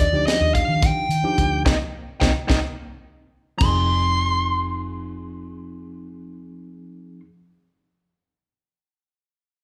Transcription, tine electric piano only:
0.12 F3 D4 D#4 G4
1.24 F3 D4 D#4 G4
1.65 A#3 C4 D#4
2.21 A#3 C4 D#4
2.49 A#3 C4 D#4
3.58 F3 C4 D#4
3.63 G#4

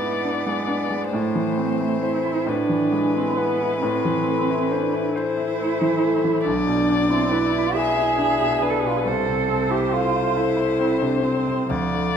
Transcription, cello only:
Already playing: B3
1.13 A3
2.04 E4
2.49 D4
3.16 C4
3.37 B3
3.81 C4
4.71 D4
5.15 E4
6.45 D4
7.11 C4
7.32 E4
7.74 G#4
8.70 A4
8.80 G#4
8.88 F4
8.97 G#4
9.06 A4
9.71 G4
9.93 F4
10.37 E4
11.02 D4
11.24 C4
11.70 F3

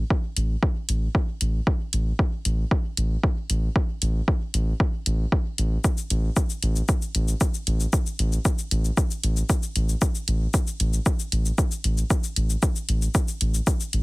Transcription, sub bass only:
0.36 A1
0.89 A1
1.41 A1
1.93 A1
2.45 A1
2.97 A1
3.50 A1
4.02 A1
4.54 A1
5.06 A1
5.58 A1
6.10 A1
6.63 A1
7.15 A1
7.67 A1
8.19 A1
8.71 A1
9.23 A1
9.76 A1
10.28 A1
10.80 A1
11.32 A1
11.84 A1
12.37 A1
12.89 A1
13.41 A1
13.93 A1

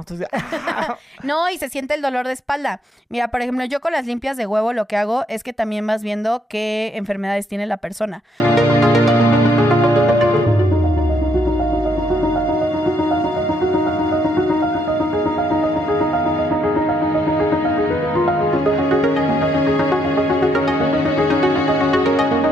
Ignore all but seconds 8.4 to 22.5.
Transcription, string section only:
Already playing: D3 G#3 A#3 F4
10.46 D#3 F#3 A#3
12.48 G#3
14.49 D#3 G#3 B3
16.51 D#4
18.53 C#4 G#4
20.55 F#4

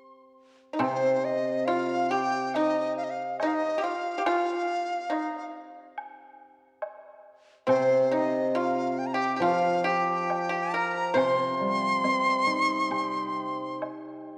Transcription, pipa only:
0.73 D#4
0.79 C4
1.68 F4
2.11 G4
2.56 D#4
3.43 D#4
3.78 G4
3.84 F4
4.18 G4
4.26 F4
5.10 D#4
7.67 C4
8.12 D#4
8.55 F4
9.14 G4
9.36 G4
9.42 F4
9.84 G4
10.49 G4
10.74 A#4
11.14 C5

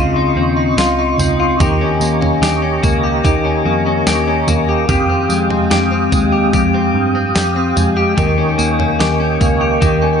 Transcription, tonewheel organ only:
Already playing: F4 D#5 C6 C#6
1.61 G4 A#5
4.88 G4 F5 G5 D#6
8.18 A#4 D#5 C#6

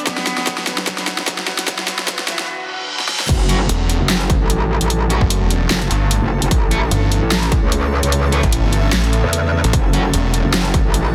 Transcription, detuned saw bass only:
3.69 E1
5.21 F#1
5.41 E1
5.91 G1
6.91 G1
8.43 A1
8.64 G1
8.93 A1
9.64 A1
10.14 E1

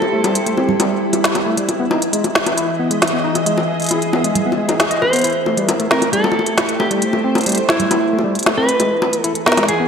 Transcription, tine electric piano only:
0.13 A3
0.24 G3
0.46 A3
0.58 C4
0.80 G3
1.24 E4
1.46 A3
1.58 G3
1.80 B3
1.91 D#4
2.13 G#3
2.57 E4
2.80 B3
2.91 G#3
3.13 B3
3.24 D#4
3.46 G#3
3.91 E4
4.13 B3
4.24 G#3
4.46 B3
4.57 G#3
4.68 D#4
4.80 G#4
4.91 D#5
5.02 B4
5.13 B3
5.24 E4
5.46 A3
5.57 G3
5.80 A3
5.91 C4
6.13 G3
6.57 E4
6.80 A3
6.91 G3
7.13 A3
7.24 C4
7.46 G3
7.91 E4
8.13 A3
8.24 G3
8.46 A3
8.58 C4
8.80 G#3
9.24 E4
9.46 B3
9.58 G#3
9.80 B3

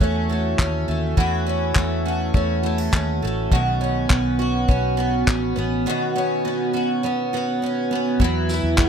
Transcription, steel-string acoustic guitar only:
Already playing: E3 C#4 F#4
0.01 A3
0.30 F#4
0.59 C#4
0.89 A3
1.18 E3
1.48 A3
1.76 F#4
2.06 C#4
2.35 A3
2.64 E4
2.78 F#4
2.92 C#4
3.22 A3
3.52 D#3
3.81 B3
4.10 F#4
4.40 C#4
4.69 B3
4.99 F#4
5.27 C#4
5.57 B3
5.86 D#3
6.16 B3
6.45 F#4
6.73 C#4
7.04 B3
7.33 F#4
7.62 C#4
7.91 B3
8.20 F#3
8.49 E4
8.78 G#4

